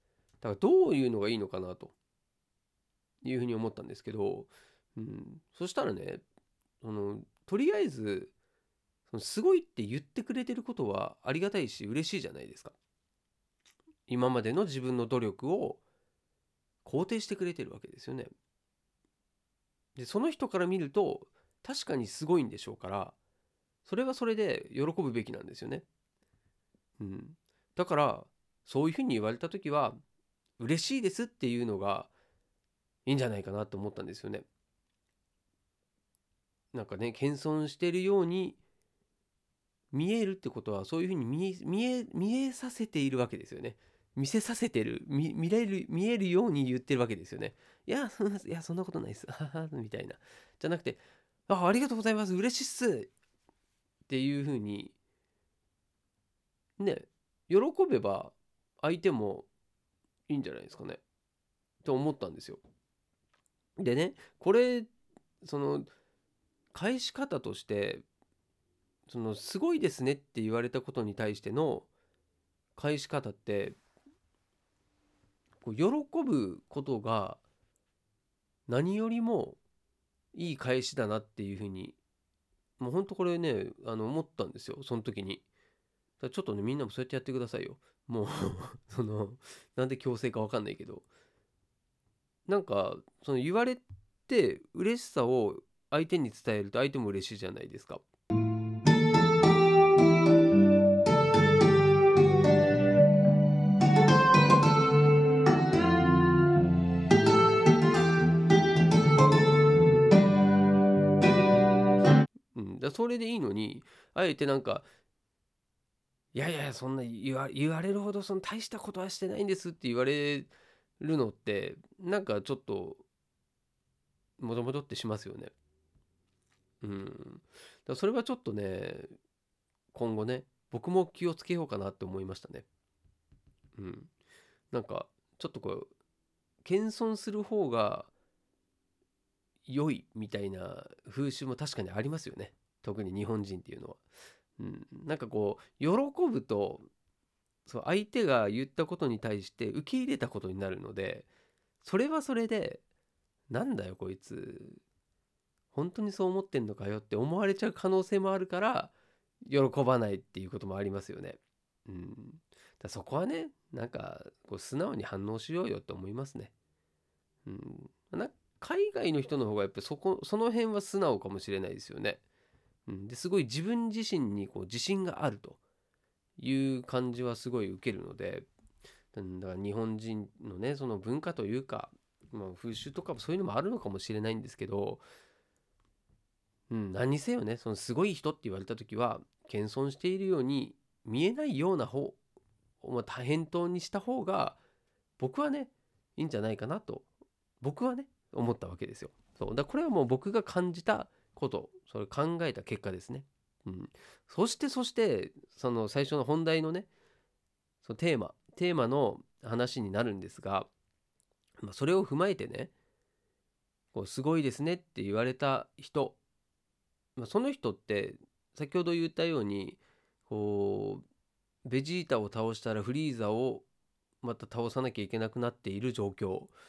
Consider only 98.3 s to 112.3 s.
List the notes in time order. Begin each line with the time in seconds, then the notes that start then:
98.31 A2
98.85 D#2 A4
99.12 E2 A4
99.41 E2 G4
99.96 E2 E4
100.26 D4
100.51 G2
101.06 F#1 A4
101.33 G1 G3 A4 B4 F#5
101.61 G1 G4
102.15 G1 F#4
102.44 D4
102.70 B1
102.97 D2
103.25 D2 D3 C4
103.80 D2 F#4
103.96 A4
104.08 C5
104.34 D2 B4
104.50 C5
104.63 A4
104.91 D2
105.46 E2 F#4
105.73 F2 F3 F4 A4 E5
106.01 F2
106.56 F2
107.11 A2 G4
107.26 A4
107.66 D#2 G4
107.82 F4
107.93 E2 G4
108.20 E2
108.50 G4
108.75 E2 G4
108.91 A4
109.02 D2
109.17 D3 C5
109.30 D2 A4
109.46 D2
109.74 E2
109.85 F#1
110.11 G1 G3 D4 F#4 B4
110.40 G1
110.95 G1
111.21 G3 D4 F#4 B4
111.49 B1
112.04 D2 D3 A3 C4 F#4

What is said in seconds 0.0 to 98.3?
だからどういうのがいいのかなというふうに思ったんですけど、うん、そしたらねそのとりあえずそのすごいって言ってくれてることはありがたいし嬉しいじゃないですか。今までの自分の努力を肯定してくれてるわけですよね。でその人から見ると確かにすごいんでしょうからそれはそれで喜ぶべきなんですよね。うん、だからそういうふうに言われた時は嬉しいですっていうのがいいんじゃないかなと思ったんですよね。なんかね謙遜してるように見えるってことはそういうふうに見え見え見えさせているわけですよね。見せさせてる見見れる見えるように言ってるわけですよね。いやそんないやそんなことないです。みたいな。じゃなくてあありがとうございます嬉しいっすっていうふうにね喜べば相手もいいんじゃないですかね。と思ったんですよ。でねこれその返し方としてそのすごいですねって言われたことに対しての返し方ってこう喜ぶことが何よりもいい返しだなっていうふうにもうほんとこれねあの思ったんですよその時に。ちょっとねみんなもそうやってやってくださいよ。もうそのなんで強制か分かんないけどなんかその言われて嬉しさを相手に伝えると相手も嬉しいじゃないですか。